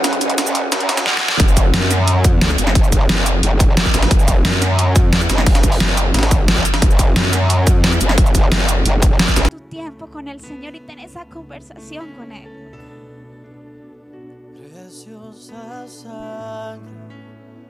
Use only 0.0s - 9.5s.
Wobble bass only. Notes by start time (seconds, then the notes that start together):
Already playing: F#1
0.38 F#1
0.72 F#2
1.40 F#1
1.74 F#2
2.58 F#1
3.09 F#1
3.43 F#1
3.94 A1
4.11 F#1
4.45 F#2
5.04 F2
5.30 F#1
5.80 F#1
6.14 G#1
6.82 F#1
7.16 F#2
7.75 F2
8.01 F#1
8.52 F#1
8.86 F#1
9.36 A1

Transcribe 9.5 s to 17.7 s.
tu tiempo con el Señor y ten esa conversación con Él. Preciosa sangre,